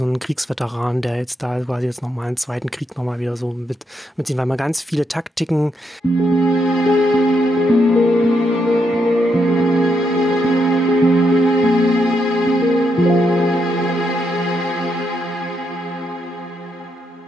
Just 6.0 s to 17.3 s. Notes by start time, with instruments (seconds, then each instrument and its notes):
6.04 steel tongue drum F3 C4, string section F3 C4 G#4
6.20 steel tongue drum G#4
6.32 steel tongue drum C4
6.86 steel tongue drum G#4
7.14 steel tongue drum C4
7.57 steel tongue drum G#4
7.69 steel tongue drum A#3, string section A#3 D4
7.96 steel tongue drum A#4
8.24 steel tongue drum A#3
8.67 steel tongue drum A#4
8.93 steel tongue drum A#3
9.06 steel tongue drum A#4
9.34 steel tongue drum F3 C4, string section C4 G#4
9.48 steel tongue drum G#4
9.60 steel tongue drum C4
10.16 steel tongue drum G#4
10.44 steel tongue drum C4
10.89 steel tongue drum G#4
11.02 steel tongue drum F3 C4, string section G#4
11.32 steel tongue drum G#4
11.63 steel tongue drum A#3
12.13 steel tongue drum G#4
12.47 steel tongue drum C4
12.62 steel tongue drum A#4
12.98 steel tongue drum F3 F4, string section F3 C4 G#4
13.02 steel tongue drum G#4 C5
13.10 steel tongue drum F5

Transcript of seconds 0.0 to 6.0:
so ein Kriegsveteran, der jetzt da quasi jetzt nochmal einen zweiten Krieg nochmal wieder so mit, mitziehen, weil man ganz viele Taktiken